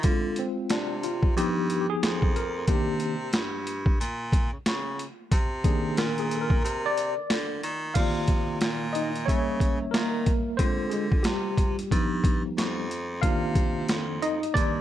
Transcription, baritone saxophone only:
0.04 0.42 D3 loud
0.70 1.33 C3 medium
1.37 1.86 G2 loud
1.89 1.94 F2 soft
2.03 2.65 F2 medium
2.68 3.31 C3 loud
3.34 3.97 G2 medium
4.00 4.50 A#2 medium
4.53 4.58 C#3 soft
4.67 5.04 C#3 medium
5.32 5.94 C3 loud
5.98 6.60 A#2 loud
6.64 7.14 C3 loud
7.17 7.22 D3 soft
7.31 7.61 D3 medium
7.63 7.94 D#3 medium
7.96 8.58 C3 loud
8.61 9.24 A#2 medium
9.28 9.78 C#3 loud
9.81 9.86 D#3 soft
9.94 10.32 D#3 medium
10.59 11.22 D3 medium
11.25 11.75 C3 medium
11.79 11.84 G2 soft
11.92 12.42 G2 loud
12.45 12.50 F2 soft
12.57 13.20 F2 loud
13.23 13.86 C3 loud
13.89 14.39 F2 medium
14.42 14.47 G2 soft
14.56 14.80 G2 medium

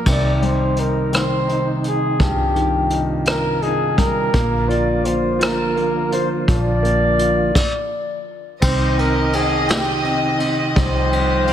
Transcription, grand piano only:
0.07 2.17 C3 soft
0.42 1.81 G3 soft
0.77 1.46 D#4 soft
1.12 2.51 D#3 soft
1.48 2.87 D#4 soft
2.20 4.30 G2 medium
2.55 3.94 D#3 soft
2.90 3.61 D#4 soft
3.63 4.32 D#4 soft
3.98 4.33 G3 soft
4.34 5.03 A#3 medium
4.69 5.38 F4 medium
5.04 5.75 A#3 soft
5.39 6.11 F4 medium
5.76 6.81 A#3 medium
6.12 7.17 F4 medium
6.49 7.53 F3 medium
6.83 7.53 A#3 medium
7.18 7.54 F4 soft
8.62 8.96 C4 medium
8.97 9.32 C4 medium
9.34 9.66 C4 soft
9.68 10.02 C4 medium
10.04 10.37 C4 medium
10.39 11.09 C4 medium
10.76 11.52 G3 medium
11.11 11.45 C4 medium
11.47 11.52 C4 soft

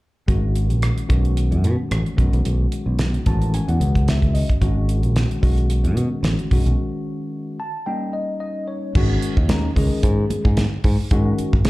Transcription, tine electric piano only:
0.28 1.07 D#3 medium
0.28 1.08 G#3 medium
0.28 1.07 C#4 medium
0.28 1.08 F#4 medium
1.08 2.15 D#3 medium
1.08 2.15 G#3 soft
1.08 2.15 C#4 soft
1.08 2.15 F#4 medium
2.16 3.23 D#3 medium
2.16 3.24 G#3 soft
2.16 3.24 C#4 soft
2.16 3.24 F#4 medium
3.26 4.59 D#3 medium
3.26 4.59 G#3 medium
3.26 4.60 C#4 medium
3.26 4.60 F#4 medium
3.26 3.52 A5 medium
3.54 3.68 G#5 medium
3.69 4.05 F#5 medium
4.08 4.33 E5 medium
4.34 4.60 D#5 medium
4.61 5.41 D#3 medium
4.61 5.41 G#3 medium
4.61 5.41 C#4 medium
4.61 5.42 F#4 medium
5.42 6.49 D#3 medium
5.42 6.49 G#3 medium
5.42 6.49 C#4 medium
5.42 6.49 F#4 medium
6.51 7.58 D#3 medium
6.51 7.58 G#3 medium
6.51 7.58 C#4 medium
6.51 7.58 F#4 medium
7.60 7.85 A5 medium
7.86 8.93 G3 medium
7.86 8.93 A#3 medium
7.86 8.93 C#4 medium
7.86 8.93 D#4 medium
7.86 8.12 G5 medium
8.13 8.39 D#5 medium
8.40 8.66 D#5 medium
8.68 8.93 C#5 medium
8.95 9.36 D#3 medium
8.95 9.37 G#3 medium
8.95 9.37 C#4 medium
8.95 9.37 F#4 medium
9.49 9.70 D#3 medium
9.49 9.70 G#3 medium
9.49 9.70 C#4 medium
9.49 9.70 D#4 medium
9.77 10.56 D#3 medium
9.77 10.56 G#3 medium
9.77 10.56 C#4 medium
9.77 10.57 G#4 medium
11.12 11.52 D#3 medium
11.12 11.53 G#3 medium
11.12 11.53 C#4 medium
11.12 11.53 F#4 medium
11.65 11.69 D#3 medium
11.65 11.69 G#3 medium
11.65 11.69 C#4 medium
11.65 11.69 G#4 medium

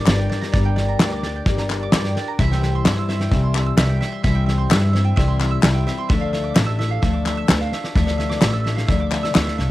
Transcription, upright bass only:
0.07 0.27 G1 loud
0.54 0.94 G1 loud
1.00 1.40 D2 loud
1.46 1.86 G1 medium
1.93 2.13 G2 loud
2.39 2.79 C2 loud
2.86 3.25 G2 loud
3.31 3.71 C2 loud
3.77 3.97 C2 loud
4.24 4.64 C2 loud
4.70 5.10 G2 loud
5.18 5.57 C2 medium
5.63 5.83 C2 loud
6.10 6.50 D2 loud
6.56 6.96 A1 loud
7.03 7.43 D2 medium
7.49 7.69 D2 loud
7.96 8.36 D2 loud
8.41 8.82 A1 loud
8.89 9.29 D2 loud
9.35 9.56 D2 loud
9.59 9.71 C2 medium

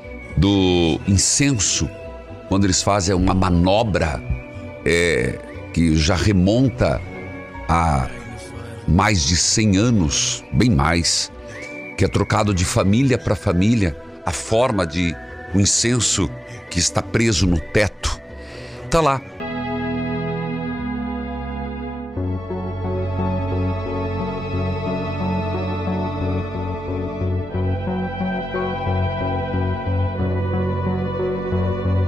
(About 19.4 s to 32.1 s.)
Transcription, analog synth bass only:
22.17 22.37 F#2 medium
22.50 22.71 F#3 soft
22.84 23.04 F#3 soft
23.19 23.39 F#3 soft
23.52 23.72 F#2 medium
23.86 24.06 F#2 soft
24.20 24.40 F#2 medium
24.53 24.73 F#2 soft
24.87 25.07 F#2 medium
25.20 25.40 F#3 soft
25.54 25.74 F#3 medium
25.87 26.07 F#3 soft
26.21 26.41 F#2 medium
26.55 26.74 F#2 soft
26.88 27.08 F#2 medium
27.21 27.41 F#2 soft
27.54 27.74 F#2 medium
27.87 28.07 F#3 soft
28.21 28.41 F#3 medium
28.54 28.74 F#3 soft
28.87 29.07 F#2 medium
29.21 29.40 F#2 medium
29.53 29.73 F#2 medium
29.86 30.06 F#2 medium
30.19 30.39 F#2 medium
30.53 30.73 F#3 soft
30.86 31.06 F#3 medium
31.19 31.39 F#3 soft
31.52 31.72 F#2 medium
31.85 32.05 F#2 medium

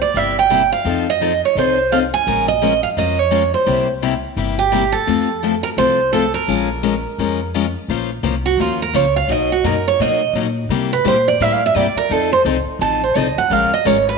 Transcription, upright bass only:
0.14 0.71 G1 medium
0.85 1.41 F2 medium
1.55 2.12 C2 medium
2.27 2.83 A#1 medium
2.97 3.53 F2 medium
3.67 4.23 C2 medium
4.37 4.93 G1 medium
5.07 5.63 F2 medium
5.77 6.33 C2 medium
6.48 7.04 A#1 medium
7.18 7.74 F2 medium
7.88 8.22 A#1 medium
8.23 8.57 C2 medium
8.57 8.92 D#2 medium
8.93 9.27 C#2 medium
9.28 9.62 B1 medium
9.64 9.98 F#2 medium
9.99 10.33 B2 medium
10.33 10.68 A#2 medium
10.69 11.03 C3 medium
11.05 11.39 A#2 medium
11.40 11.74 A2 medium
11.75 11.94 G2 medium
11.96 muted upright bass stroke soft
12.10 12.44 F2 medium
12.45 12.64 C2 medium
12.65 muted upright bass stroke soft
12.79 13.14 A1 medium
13.15 13.35 C2 medium
13.36 muted upright bass stroke soft
13.50 13.70 A#1 medium
13.71 muted upright bass stroke soft
13.85 14.17 G#1 medium

